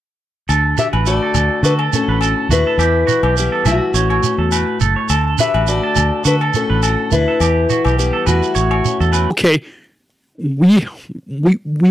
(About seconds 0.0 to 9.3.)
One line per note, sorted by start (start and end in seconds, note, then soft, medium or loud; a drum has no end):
0.49 0.74 D2 medium
0.49 2.78 D3 medium
0.49 0.76 A4 medium
0.49 low agogo medium
0.49 shekere medium
0.78 1.92 F#4 medium
0.78 0.86 G4 medium
0.78 0.86 E5 medium
0.78 muted clean electric guitar stroke medium
0.78 shekere medium
0.93 1.18 A1 medium
0.93 1.20 B4 medium
0.93 low agogo medium
1.06 2.76 A3 medium
1.06 1.60 F#4 medium
1.06 1.63 A4 medium
1.06 1.60 D5 medium
1.06 shekere medium
1.23 1.34 A4 medium
1.34 1.48 D2 medium
1.34 1.63 A4 medium
1.34 low agogo medium
1.34 shekere medium
1.63 1.88 D3 loud
1.63 1.72 D4 medium
1.63 1.79 F#4 medium
1.63 2.79 A4 medium
1.63 1.73 B4 medium
1.63 shekere medium
1.79 2.07 A4 medium
1.79 low agogo medium
1.92 2.79 A2 medium
1.92 2.47 C#4 medium
1.92 2.21 F#4 medium
1.92 2.47 A4 medium
1.92 shekere medium
2.08 2.33 A1 medium
2.08 2.21 B4 medium
2.21 2.76 F#4 medium
2.21 2.49 A4 medium
2.21 low agogo medium
2.21 shekere soft
2.49 2.63 D#2 medium
2.49 2.76 D4 medium
2.49 3.33 E4 medium
2.49 2.65 F#4 medium
2.49 3.38 B4 medium
2.49 shekere medium
2.67 2.79 A4 medium
2.78 3.03 E2 medium
2.78 3.91 E3 medium
2.78 3.06 G4 medium
2.78 low agogo medium
2.78 shekere medium
3.07 3.36 E4 medium
3.07 3.22 F#4 medium
3.07 shekere medium
3.23 3.48 B1 medium
3.23 3.51 G4 medium
3.23 low agogo medium
3.37 3.94 G3 medium
3.37 3.64 B3 soft
3.37 3.64 E4 medium
3.37 3.67 G4 medium
3.37 shekere medium
3.52 3.64 A4 medium
3.65 3.79 B1 medium
3.65 4.77 A3 medium
3.65 3.91 E4 medium
3.65 4.77 F#4 medium
3.65 3.93 E5 medium
3.65 low agogo medium
3.65 shekere medium
3.94 4.19 A1 medium
3.94 5.10 A2 medium
3.94 4.51 A3 medium
3.94 4.22 C#4 medium
3.94 4.09 C#5 medium
3.94 shekere medium
4.10 4.37 C#5 medium
4.10 low agogo medium
4.23 4.52 C#4 soft
4.23 shekere medium
4.38 4.63 E2 medium
4.38 4.51 A4 medium
4.52 5.06 A3 medium
4.52 4.79 B4 medium
4.52 low agogo medium
4.52 shekere medium
4.80 4.94 F#1 medium
4.80 4.96 A4 medium
4.80 shekere medium
4.96 5.09 C#5 medium
5.09 5.34 D2 medium
5.09 7.40 D3 medium
5.09 5.37 A4 medium
5.09 low agogo medium
5.09 shekere medium
5.38 6.54 F#4 medium
5.38 5.66 G4 medium
5.38 5.53 B4 medium
5.38 5.68 E5 loud
5.38 shekere loud
5.54 5.79 A1 medium
5.54 5.81 B4 medium
5.54 low agogo medium
5.67 7.37 A3 medium
5.67 6.22 F#4 medium
5.67 6.24 A4 medium
5.67 6.21 D5 medium
5.67 shekere medium
5.83 5.95 A4 medium
5.96 6.10 D2 medium
5.96 6.23 A4 medium
5.96 low agogo medium
5.96 shekere medium
6.25 6.50 D3 loud
6.25 6.34 D4 medium
6.25 6.40 F#4 medium
6.25 7.40 A4 medium
6.25 6.34 B4 medium
6.25 shekere medium
6.41 6.68 A4 medium
6.41 low agogo medium
6.54 7.41 A2 medium
6.54 7.08 C#4 medium
6.54 6.83 F#4 medium
6.54 7.13 A4 medium
6.54 shekere loud
6.70 6.95 A1 medium
6.70 6.82 B4 medium
6.83 7.38 F#4 medium
6.83 7.10 A4 medium
6.83 low agogo medium
6.83 shekere medium
7.11 7.25 D2 medium
7.11 7.38 D4 medium
7.11 7.94 E4 medium
7.11 7.95 B4 medium
7.11 shekere medium
7.28 7.40 A4 medium
7.40 7.65 E2 medium
7.40 8.53 E3 medium
7.40 7.68 G4 medium
7.40 low agogo medium
7.40 shekere medium
7.70 7.98 E4 medium
7.70 7.84 F#4 medium
7.70 shekere medium
7.85 8.10 B1 medium
7.85 8.12 G4 medium
7.85 low agogo medium
7.85 shekere soft
7.98 8.56 G3 medium
7.98 8.25 B3 medium
7.98 8.27 E4 medium
7.98 8.28 G4 medium
7.98 shekere medium
8.13 8.26 A4 medium
8.26 8.40 E2 medium
8.26 9.30 A3 medium
8.26 8.53 E4 medium
8.26 9.30 F#4 medium
8.26 8.54 B4 medium
8.26 low agogo medium
8.26 shekere medium
8.43 shekere soft
8.55 8.81 A1 medium
8.55 9.30 A2 medium
8.55 8.70 C#5 medium
8.55 shekere medium
8.71 8.98 C#5 medium
8.71 low agogo medium
8.85 9.13 C#4 soft
8.85 shekere medium
9.00 9.25 E2 medium
9.00 9.12 A4 medium
9.00 shekere soft
9.13 9.30 A3 medium
9.13 9.30 C#4 soft
9.13 9.30 B4 medium
9.13 low agogo medium
9.13 shekere medium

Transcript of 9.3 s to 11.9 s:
okay, we we we